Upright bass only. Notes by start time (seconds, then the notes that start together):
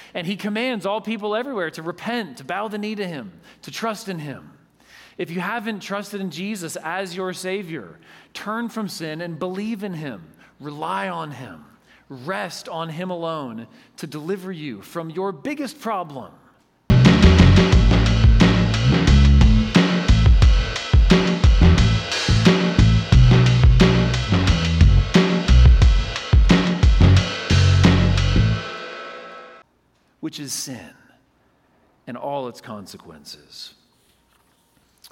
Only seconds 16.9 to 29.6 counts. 16.90 B1
17.05 D2
17.23 E2
17.39 F#1
17.73 A1
18.91 E2
19.08 C#2
19.41 A2
20.09 A1
21.61 E2
21.77 A1
22.29 A1
22.79 A1
23.12 B1
24.31 F#1
24.48 E2
24.81 F#1
25.49 B1
27.01 F#1
27.51 F#1
28.36 A1